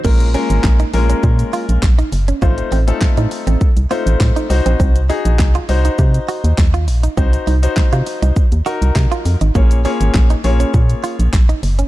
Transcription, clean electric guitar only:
\new Staff \with { instrumentName = "Clean electric guitar" } { \time 4/4 \key bes \minor \tempo 4 = 101 bes16 r16 des'16 r8 ees'16 r16 des'16 r8 f'16 r8 ees'16 r16 des'16 | f'16 r16 c'16 r8 ees'16 r16 c'16 r8 f'16 r8 ees'16 r16 c'16 | c'16 r16 ees'16 r8 f'16 r16 ees'16 r8 ges'16 r8 f'16 r16 ees'16 | c'16 r16 ees'16 r8 f'16 r16 ees'16 r8 ges'16 r8 f'16 r16 ees'16 |
bes16 r16 des'16 r8 ees'16 r16 des'16 r8 f'16 r8 ees'16 r16 des'16 | }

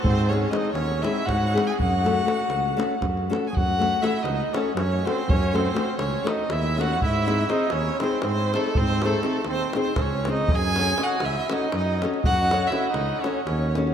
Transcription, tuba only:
\new Staff \with { instrumentName = "Tuba" } { \clef bass \time 7/8 \tempo 4 = 120 gis,4. dis,4 gis,4 | fis,4. cis,4 fis,4 | fis,4. cis,8 r8 fis,4 | fis,4. cis,8 r8 dis,4 |
gis,4. dis,8 r8 gis,4 | gis,4. dis,8 r8 cis,4 | fis,4. cis,8 r8 fis,4 | fis,4. cis,8 r8 dis,4 | }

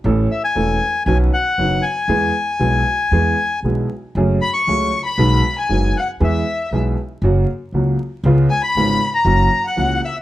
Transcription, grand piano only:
\new Staff \with { instrumentName = "Grand piano" } { \clef bass \time 4/4 \key e \major \tempo 4 = 118 <a,, a, e a cis' a'>8 r8 <e,, e, e a cis' a'>8 r8 <b,, b, dis b cis' fis'>8 r8 <fis,, fis, dis b cis' fis'>8 r8 | <e, e gis b gis'>8 r8 <b,, b, e gis b gis'>8 r8 <e, e gis b gis'>8 r8 <b,, b, e gis b gis'>8 r8 | <fis, fis a cis' gis'>8 r8 <cis, cis fis a cis' gis'>8 r8 <b,, b, dis gis b fis'>8 r8 <fis,, fis, dis gis b fis'>8 r8 | <e, e gis b gis'>8 r8 <b,, b, e gis b gis'>8 r8 <fis, cis fis ais fis'>8 r8 <cis, cis fis ais fis'>8 r8 |
<cis, cis gis b eis'>8 r8 <gis,, gis, cis gis b eis'>8 r8 <fis, e fis ais cis' fis'>8 r8 <cis, cis e ais cis' fis'>8 r8 | }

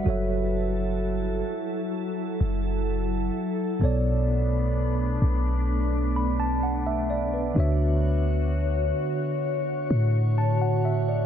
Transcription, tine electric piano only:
\new Staff \with { instrumentName = "Tine electric piano" } { \time 4/4 \key b \minor \tempo 4 = 64 << { fis''16 r2. r8. | r2 r8 b''16 a''16 fis''16 e''16 d''16 b'16~ | b'16 r2 r8. a''16 fis''16 e''16 d''16 | } \\ { <fis fis' a' cis'' e''>1 | <b, b a' cis'' d''>1 | <d d' fis' cis'' e''>1 | } >> }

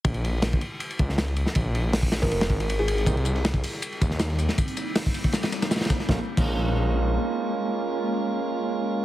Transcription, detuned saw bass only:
\new Staff \with { instrumentName = "Detuned saw bass" } { \clef bass \time 4/4 \key bes \dorian \tempo 4 = 159 bes,,4. r4 des,4~ des,16 r16 | bes,,2 f,,8 aes,,4. | c,4. r4 ees,4~ ees,16 r16 | r1 |
bes,,16 r8 bes,,2~ bes,,16 r4 | r1 | }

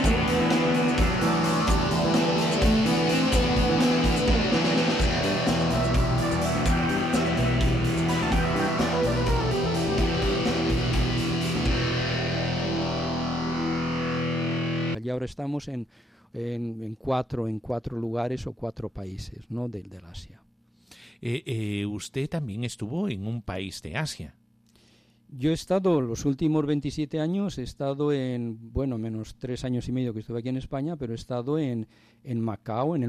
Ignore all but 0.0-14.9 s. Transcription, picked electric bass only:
\new Staff \with { instrumentName = "Picked electric bass" } { \clef bass \time 7/8 \key e \minor \tempo 4 = 126 e,8 e,16 e4~ e16 e,16 r16 e4 | e,8 e,16 e4~ e16 e,16 r16 e4 | e,8 e,16 e4~ e16 e,16 r16 e4 | e,8 g,16 r16 e,8 b,,4~ b,,16 e,8 d,16 |
e,8 g,16 r16 e,8 b,,4~ b,,16 e,8 d,16 | e,8 g,16 r16 e,8 b,,4~ b,,16 e,8 d,16 | e,8 g,16 r16 e,8 b,,4~ b,,16 e,8 d,16 | e,,2.~ e,,8~ |
e,,2.~ e,,8 | }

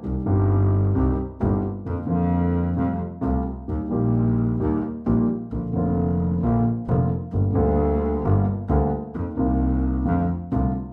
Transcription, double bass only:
\new Staff \with { instrumentName = "Double bass" } { \clef bass \time 4/4 \key bes \major \tempo 4 = 132 c,8 g,,4. c,8 r8 g,,8 r8 | f,8 f,4. f,8 r8 c,8 r8 | ees,8 bes,,4. ees,8 r8 bes,,8 r8 | bes,,8 f,,4. bes,,8 r8 f,,8 r8 |
g,,8 d,4. g,,8 r8 d,8 r8 | f,8 c,4. f,8 r8 c,8 r8 | }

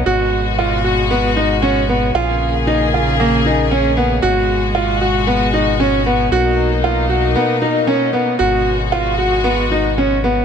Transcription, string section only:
\new Staff \with { instrumentName = "String section" } { \time 4/4 \key gis \dorian \tempo 4 = 115 << { <gis fis'>1 | <ais gis'>1 | <gis fis'>1 | <ais dis'>1 |
<gis fis'>1 | } \\ { b,1 | cis1 | b,1~ | b,1~ |
b,1 | } >> }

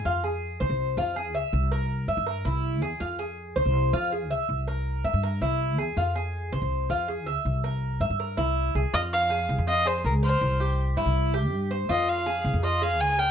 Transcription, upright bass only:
\new Staff \with { instrumentName = "Upright bass" } { \clef bass \time 4/4 \key f \minor \tempo 4 = 162 f,4. c,16 c,8. f,4 des,16 r16 | c,4. g,16 g,8. c,4 e,16 r16 | f,4. c,16 c,8. f,4 c,16 r16 | c,4. g,16 g,8. c,4 e,16 r16 |
f,4. c,16 c,8. f,4 des,16 r16 | c,4. g,16 g,8. c,4 c,16 r16 | f,4. c,16 f,4~ f,16 des,4 | c,4. g,16 c,4~ c,16 g,4 |
f,4. c,16 f,4~ f,16 des,4 | }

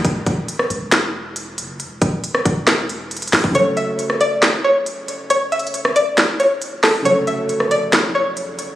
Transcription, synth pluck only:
\new Staff \with { instrumentName = "Synth pluck" } { \time 4/4 \key fis \minor \tempo 4 = 137 r1 | r1 | cis''8 e''4 d''4 cis''4. | cis''8 e''4 d''4 cis''4 a'8 |
cis''8 e''4 d''4 cis''4. | }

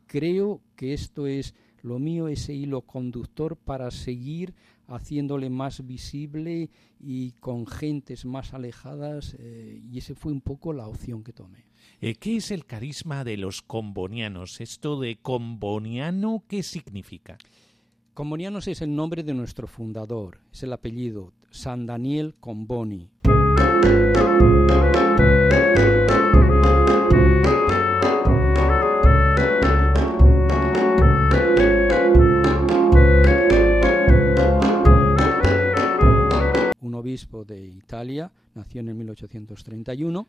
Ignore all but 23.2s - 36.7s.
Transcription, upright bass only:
\new Staff \with { instrumentName = "Upright bass" } { \clef bass \time 7/8 \tempo 4 = 109 cis,4 gis,,4 cis,4. | cis,4 gis,,4 cis,4. | cis,4 fis,4 cis,4. | cis,4 cis,4 cis,4. |
cis,4 gis,,4 cis,4. | cis,4 gis,,4 cis,4. | cis,4 fis,4 cis,4. | }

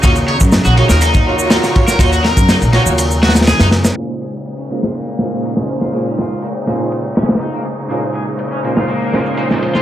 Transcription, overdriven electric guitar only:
\new Staff \with { instrumentName = "Overdriven electric guitar" } { \time 4/4 \key bes \minor \tempo 4 = 122 ees'16 r16 des''16 r8 ges'16 ees'16 bes'16 ees'4 ees'16 r8 bes'16 | ees'16 ges'16 bes'8 ees'16 r16 ees'16 r8. ges'16 r16 aes'16 ees'16 r8 | bes16 r16 aes'16 r8 des'16 bes16 f'16 bes4 bes16 r8 f'16 | bes16 des'16 f'8 bes16 r16 bes16 r8. des'16 r16 ees'16 bes16 r8 |
bes16 r16 aes'16 r8 des'16 bes16 f'16 bes4 bes16 r8 f'16 | }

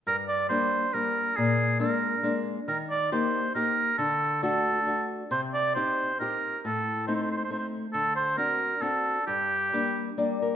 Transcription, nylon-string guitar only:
\new Staff \with { instrumentName = "Nylon-string guitar" } { \time 3/4 \key g \minor \tempo 4 = 137 << { r2. | r2. | r2. | r2. |
r2. | r2. | r2. | r2 d''8 bes'8 | } \\ { g,4 <g bes d'>4 <g bes d'>4 | bes,4 <aes bes d'>4 <aes bes d'>4 | ees4 <bes ees' g'>4 <bes ees' g'>4 | d4 <a d' fis'>4 <a d' fis'>4 |
c4 <c' ees' g'>4 <c' ees' g'>4 | a,4 <a c' ees'>4 <a c' ees'>4 | d4 <c' d' fis'>4 <c' d' fis'>4 | g,4 <g bes d'>4 <g bes d'>4 | } >> }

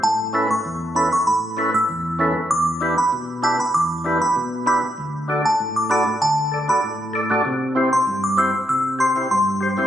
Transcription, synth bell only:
\new Staff \with { instrumentName = "Synth bell" } { \time 4/4 \key d \mixolydian \tempo 4 = 97 a''16 r8 cis'''16 r8 b''16 cis'''16 b''16 r8 e'''16 r4 | d'''16 r8 b''16 r8 a''16 b''16 d'''16 r8 b''16 r8 b''16 r16 | r8. a''16 r16 d'''16 b''16 r16 a''16 r8 b''16 r4 | r8. c'''16 r16 d'''16 e'''16 r16 e'''16 r16 c'''16 r16 c'''8. r16 | }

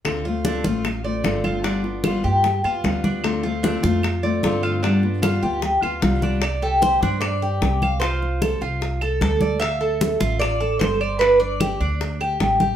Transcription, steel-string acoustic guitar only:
\new Staff \with { instrumentName = "Steel-string acoustic guitar" } { \time 4/4 \key d \dorian \tempo 4 = 151 <d a c' f'>8 <a c' f'>8 <d a c' f'>8 <a c' f'>8 r8 <a c' f'>8 <d a c' f'>4 | <g b f'>8 <b f'>8 <g b f'>8 <b f'>8 r8 <b f'>8 <g b f'>4 | <d a c' f'>8 <a c' f'>8 <d a c' f'>8 <a c' f'>8 r8 <a c' f'>8 <d a c' f'>4 | <g b f'>8 <b f'>8 <g b f'>8 <b f'>8 r8 <b f'>8 <g b f'>4 |
r1 | r1 | r1 | r1 | }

